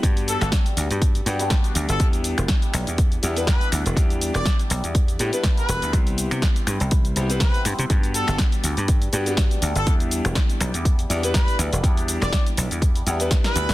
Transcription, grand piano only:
X:1
M:4/4
L:1/16
Q:"Swing 16ths" 1/4=122
K:Em
V:1 name="Grand piano"
[G,B,DFG]8- [G,B,DFG]2 [G,B,DFG] [G,B,DFG]4- [G,B,DFG] | [G,B,DEG]8- [G,B,DEG]2 [G,B,DEG] [G,B,DEB]4- [G,B,DEB] | [G,B,DEG]8- [G,B,DEG]2 [G,B,DEG] [G,B,DEB]4- [G,B,DEB] | [G,B,CEG]8- [G,B,CEG]2 [G,B,CEG] [G,B,CEB]4- [G,B,CEB] |
[G,B,DFG]8- [G,B,DFG]2 [G,B,DFG] [G,B,DFG]4- [G,B,DFG] | [G,B,DEG]8- [G,B,DEG]2 [G,B,DEG] [G,B,DEB]4- [G,B,DEB] | [G,B,DEG]8- [G,B,DEG]2 [G,B,DEG] [G,B,DEB]4- [G,B,DEB] |]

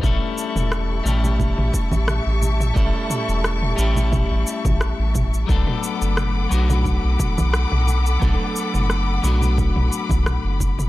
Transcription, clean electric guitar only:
X:1
M:4/4
L:1/8
Q:"Swing 16ths" 1/4=88
K:Amix
V:1 name="Clean electric guitar"
[G,A,CEA]3 [G,A,CEG]4- [G,A,CEG] | [G,A,CEA]3 [G,A,CEG]4- [G,A,CEG] | [F,A,B,DA]3 [F,A,B,DF]4- [F,A,B,DF] | [F,A,B,DA]3 [F,A,B,DF]4- [F,A,B,DF] |]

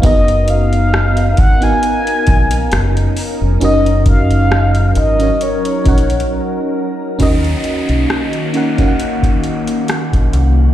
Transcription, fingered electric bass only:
X:1
M:4/4
L:1/16
Q:"Swing 16ths" 1/4=67
K:D#m
V:1 name="Fingered electric bass" clef=bass
F,,,6 G,,,2 z2 A,,,2 F,,,2 z E,,, | F,,,6 G,,,2 z2 A,,,2 z4 | D,,2 z B,,, z8 z A,,, ^B,,,2 |]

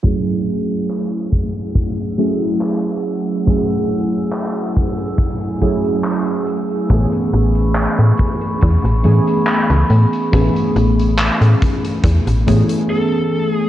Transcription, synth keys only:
X:1
M:4/4
L:1/8
Q:1/4=70
K:F#m
V:1 name="Synth keys"
[F,A,CEG]4- [F,A,CEG] [F,A,CEG] z2 | [F,A,CEG]4- [F,A,CEG] [F,A,CEG] z2 | [E,A,B,CG]4- [E,A,B,CG] [E,A,B,CG] z2 | [E,A,B,CG]4- [E,A,B,CG] [E,A,B,CG] z2 |]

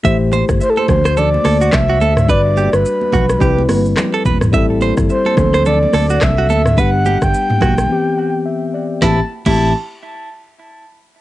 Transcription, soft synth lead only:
X:1
M:4/4
L:1/16
Q:"Swing 16ths" 1/4=107
K:Ador
V:1 name="Soft synth lead"
z4 c/2 A/2 c3 d4 e4 | d3 B8 z4 z | z4 c4 d4 e4 | f3 g8 z4 z |
a z2 a2 z8 z3 |]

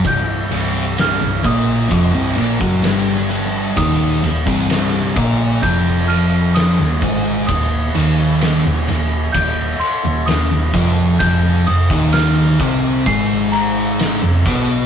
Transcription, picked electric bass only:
X:1
M:4/4
L:1/16
Q:1/4=64
K:Eb
V:1 name="Picked electric bass" clef=bass
C,,,2 C,,,3 C,,, B,,,2 F,,, C,,, B,,, ^F,,, G,,,4 | E,,,2 E,,, C,,,3 B,,,2 F,,,4- F,,, E,,, A,,,2 | E,,,2 E,,,3 E,,, E,,,2 E,,,2 z E,,, E,,, E,,, F,,,2 | F,,,2 F,,, E,,,3 C,,2 A,,,4- A,,, F,,, =B,,,2 |]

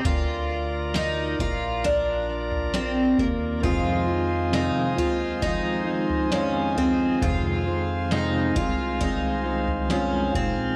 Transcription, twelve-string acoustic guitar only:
X:1
M:4/4
L:1/8
Q:1/4=67
K:Fm
V:1 name="Twelve-string acoustic guitar"
F2 E F =D2 C B, | F2 E F E2 D C | F2 E F E2 D C |]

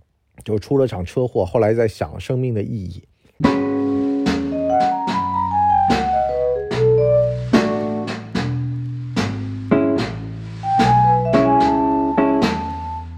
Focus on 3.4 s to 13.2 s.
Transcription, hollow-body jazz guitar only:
X:1
M:4/4
L:1/8
Q:"Swing" 1/4=74
K:G#m
V:1 name="Hollow-body jazz guitar"
[G,CFB]4- [G,CFB] z3 | z2 [=A,=DF] z4 [G,CE] | z3 [G,CE]2 [G,CE] z2 |]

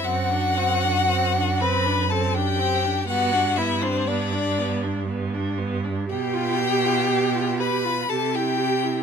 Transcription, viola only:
X:1
M:3/4
L:1/16
Q:1/4=60
K:G
V:1 name="Viola"
C D C D C D C D C D C D | B, D B, D B, D B, D B, D B, D | [K:Gmix] G F G F G F G F G E G E |]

